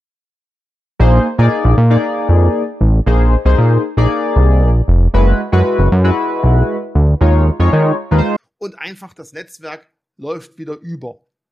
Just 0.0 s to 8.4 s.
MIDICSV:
0, 0, Header, 1, 3, 480
1, 0, Start_track
1, 0, Tempo, 517241
1, 930, Time_signature, 4, 2, 24, 8
1, 7765, End_track
2, 0, Start_track
2, 0, Title_t, "Analog polysynth"
2, 0, Program_c, 0, 90
2, 923, Note_on_c, 0, 58, 86
2, 925, Note_on_c, 0, 63, 78
2, 930, Note_on_c, 0, 72, 99
2, 931, Note_on_c, 0, 68, 74
2, 1178, Note_off_c, 0, 58, 0
2, 1179, Note_off_c, 0, 63, 0
2, 1181, Note_off_c, 0, 68, 0
2, 1181, Note_off_c, 0, 72, 0
2, 1284, Note_on_c, 0, 58, 83
2, 1287, Note_on_c, 0, 63, 75
2, 1289, Note_on_c, 0, 68, 80
2, 1291, Note_on_c, 0, 74, 98
2, 1622, Note_off_c, 0, 58, 0
2, 1623, Note_off_c, 0, 63, 0
2, 1624, Note_off_c, 0, 68, 0
2, 1625, Note_off_c, 0, 74, 0
2, 1765, Note_on_c, 0, 58, 81
2, 1766, Note_on_c, 0, 63, 74
2, 1769, Note_on_c, 0, 68, 79
2, 1772, Note_on_c, 0, 74, 86
2, 2437, Note_off_c, 0, 58, 0
2, 2438, Note_off_c, 0, 63, 0
2, 2439, Note_off_c, 0, 68, 0
2, 2441, Note_off_c, 0, 74, 0
2, 2843, Note_on_c, 0, 58, 85
2, 2847, Note_on_c, 0, 63, 80
2, 2850, Note_on_c, 0, 68, 77
2, 2853, Note_on_c, 0, 72, 91
2, 3098, Note_off_c, 0, 58, 0
2, 3100, Note_off_c, 0, 63, 0
2, 3101, Note_off_c, 0, 68, 0
2, 3102, Note_off_c, 0, 72, 0
2, 3203, Note_on_c, 0, 58, 82
2, 3207, Note_on_c, 0, 63, 76
2, 3209, Note_on_c, 0, 68, 75
2, 3211, Note_on_c, 0, 72, 95
2, 3541, Note_off_c, 0, 58, 0
2, 3543, Note_off_c, 0, 63, 0
2, 3544, Note_off_c, 0, 68, 0
2, 3545, Note_off_c, 0, 72, 0
2, 3685, Note_on_c, 0, 58, 84
2, 3689, Note_on_c, 0, 63, 71
2, 3689, Note_on_c, 0, 68, 80
2, 3694, Note_on_c, 0, 74, 101
2, 4357, Note_off_c, 0, 58, 0
2, 4359, Note_off_c, 0, 63, 0
2, 4359, Note_off_c, 0, 68, 0
2, 4362, Note_off_c, 0, 74, 0
2, 4767, Note_on_c, 0, 56, 82
2, 4771, Note_on_c, 0, 64, 76
2, 4772, Note_on_c, 0, 66, 75
2, 4774, Note_on_c, 0, 71, 94
2, 5019, Note_off_c, 0, 56, 0
2, 5022, Note_off_c, 0, 64, 0
2, 5022, Note_off_c, 0, 66, 0
2, 5023, Note_off_c, 0, 71, 0
2, 5124, Note_on_c, 0, 56, 83
2, 5126, Note_on_c, 0, 64, 75
2, 5128, Note_on_c, 0, 66, 78
2, 5133, Note_on_c, 0, 71, 94
2, 5462, Note_off_c, 0, 56, 0
2, 5463, Note_off_c, 0, 64, 0
2, 5464, Note_off_c, 0, 66, 0
2, 5466, Note_off_c, 0, 71, 0
2, 5605, Note_on_c, 0, 56, 83
2, 5607, Note_on_c, 0, 64, 82
2, 5610, Note_on_c, 0, 71, 91
2, 5611, Note_on_c, 0, 66, 79
2, 6277, Note_off_c, 0, 56, 0
2, 6278, Note_off_c, 0, 64, 0
2, 6280, Note_off_c, 0, 66, 0
2, 6280, Note_off_c, 0, 71, 0
2, 6688, Note_on_c, 0, 56, 86
2, 6691, Note_on_c, 0, 63, 75
2, 6695, Note_on_c, 0, 65, 75
2, 6696, Note_on_c, 0, 73, 82
2, 6940, Note_off_c, 0, 56, 0
2, 6942, Note_off_c, 0, 63, 0
2, 6943, Note_off_c, 0, 65, 0
2, 6944, Note_off_c, 0, 73, 0
2, 7048, Note_on_c, 0, 56, 88
2, 7051, Note_on_c, 0, 63, 83
2, 7052, Note_on_c, 0, 65, 81
2, 7054, Note_on_c, 0, 73, 95
2, 7384, Note_off_c, 0, 56, 0
2, 7385, Note_off_c, 0, 63, 0
2, 7386, Note_off_c, 0, 65, 0
2, 7387, Note_off_c, 0, 73, 0
2, 7526, Note_on_c, 0, 56, 84
2, 7529, Note_on_c, 0, 63, 80
2, 7534, Note_on_c, 0, 65, 76
2, 7534, Note_on_c, 0, 71, 80
2, 7590, Note_off_c, 0, 71, 0
2, 7594, Note_on_c, 0, 72, 101
2, 7765, Note_off_c, 0, 56, 0
2, 7765, Note_off_c, 0, 63, 0
2, 7765, Note_off_c, 0, 65, 0
2, 7765, Note_off_c, 0, 72, 0
2, 7765, End_track
3, 0, Start_track
3, 0, Title_t, "Analog synth bass"
3, 0, Program_c, 1, 38
3, 926, Note_on_c, 1, 34, 101
3, 1108, Note_off_c, 1, 34, 0
3, 1288, Note_on_c, 1, 46, 96
3, 1379, Note_off_c, 1, 46, 0
3, 1526, Note_on_c, 1, 34, 109
3, 1618, Note_off_c, 1, 34, 0
3, 1647, Note_on_c, 1, 46, 109
3, 1829, Note_off_c, 1, 46, 0
3, 2125, Note_on_c, 1, 41, 89
3, 2308, Note_off_c, 1, 41, 0
3, 2606, Note_on_c, 1, 33, 81
3, 2788, Note_off_c, 1, 33, 0
3, 2845, Note_on_c, 1, 34, 97
3, 3119, Note_off_c, 1, 34, 0
3, 3205, Note_on_c, 1, 36, 92
3, 3297, Note_off_c, 1, 36, 0
3, 3325, Note_on_c, 1, 46, 105
3, 3508, Note_off_c, 1, 46, 0
3, 3685, Note_on_c, 1, 34, 82
3, 3777, Note_off_c, 1, 34, 0
3, 4046, Note_on_c, 1, 36, 89
3, 4288, Note_on_c, 1, 34, 80
3, 4302, Note_off_c, 1, 36, 0
3, 4470, Note_off_c, 1, 34, 0
3, 4529, Note_on_c, 1, 29, 87
3, 4710, Note_off_c, 1, 29, 0
3, 4768, Note_on_c, 1, 30, 104
3, 4950, Note_off_c, 1, 30, 0
3, 5130, Note_on_c, 1, 42, 97
3, 5220, Note_off_c, 1, 42, 0
3, 5370, Note_on_c, 1, 30, 95
3, 5460, Note_off_c, 1, 30, 0
3, 5493, Note_on_c, 1, 42, 124
3, 5673, Note_off_c, 1, 42, 0
3, 5972, Note_on_c, 1, 35, 82
3, 6152, Note_off_c, 1, 35, 0
3, 6451, Note_on_c, 1, 38, 80
3, 6632, Note_off_c, 1, 38, 0
3, 6691, Note_on_c, 1, 39, 94
3, 6962, Note_off_c, 1, 39, 0
3, 7049, Note_on_c, 1, 41, 81
3, 7140, Note_off_c, 1, 41, 0
3, 7172, Note_on_c, 1, 51, 115
3, 7352, Note_off_c, 1, 51, 0
3, 7532, Note_on_c, 1, 39, 79
3, 7621, Note_off_c, 1, 39, 0
3, 7765, End_track
0, 0, End_of_file